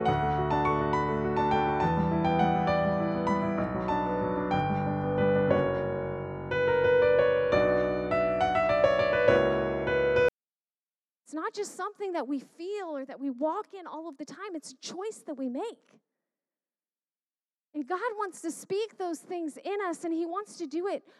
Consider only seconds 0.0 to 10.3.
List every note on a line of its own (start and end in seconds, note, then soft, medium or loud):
0.00 0.10 A3 soft
0.00 0.11 C#4 soft
0.00 0.10 F#4 soft
0.00 0.10 A4 medium
0.00 0.10 B4 medium
0.05 1.78 D2 medium
0.05 0.50 F#5 medium
0.22 0.46 A3 soft
0.38 0.61 F#4 soft
0.51 0.75 D4 soft
0.51 0.65 A5 medium
0.65 0.90 A3 soft
0.65 0.95 C#6 medium
0.81 1.23 F#4 soft
0.93 1.38 B5 medium
1.09 1.32 A3 soft
1.24 1.47 F#4 soft
1.37 1.61 D4 soft
1.37 1.52 A5 medium
1.51 1.76 A3 soft
1.51 1.80 G5 medium
1.67 1.81 F#4 soft
1.80 3.55 E2 medium
1.80 2.24 A5 medium
1.97 2.20 G3 soft
2.11 2.34 E4 soft
2.25 2.49 B3 soft
2.25 2.39 G5 medium
2.39 2.64 G3 soft
2.39 2.69 F#5 medium
2.55 2.98 E4 soft
2.67 3.27 D5 medium
2.85 3.08 G3 soft
3.00 3.23 E4 soft
3.15 3.38 B3 soft
3.27 3.53 G3 soft
3.27 3.89 B5 medium
3.42 3.58 E4 soft
3.58 4.51 B1 soft
3.74 4.00 F#3 soft
3.88 4.16 D4 soft
3.88 4.53 A5 medium
4.06 4.32 B3 soft
4.21 4.47 F#3 soft
4.37 4.54 D4 soft
4.51 5.50 G1 soft
4.51 5.18 G5 medium
4.70 4.96 G3 soft
4.86 5.13 D4 soft
5.03 5.29 B3 soft
5.18 5.47 G3 soft
5.18 5.52 B4 medium
5.36 5.53 D4 soft
5.48 7.47 F#1 soft
5.48 7.48 A#3 soft
5.48 7.48 C#4 soft
5.48 7.49 F#4 soft
5.48 7.17 C#5 medium
6.51 6.69 B4 medium
6.68 6.86 A#4 medium
6.84 7.03 B4 medium
7.02 7.20 D5 medium
7.19 7.52 C#5 medium
7.52 9.26 B1 soft
7.52 9.26 B3 soft
7.52 9.26 D4 soft
7.52 9.26 F#4 soft
7.52 8.12 D5 medium
8.11 8.42 E5 medium
8.41 8.56 F#5 medium
8.55 8.71 E5 medium
8.69 8.85 D5 medium
8.84 9.00 C#5 medium
8.99 9.15 D5 medium
9.13 9.29 B4 medium
9.28 10.29 C#2 soft
9.28 10.29 A#3 soft
9.28 10.29 E4 soft
9.28 10.29 F#4 soft
9.28 9.88 C#5 medium
9.87 10.15 B4 medium
10.16 10.29 B4 medium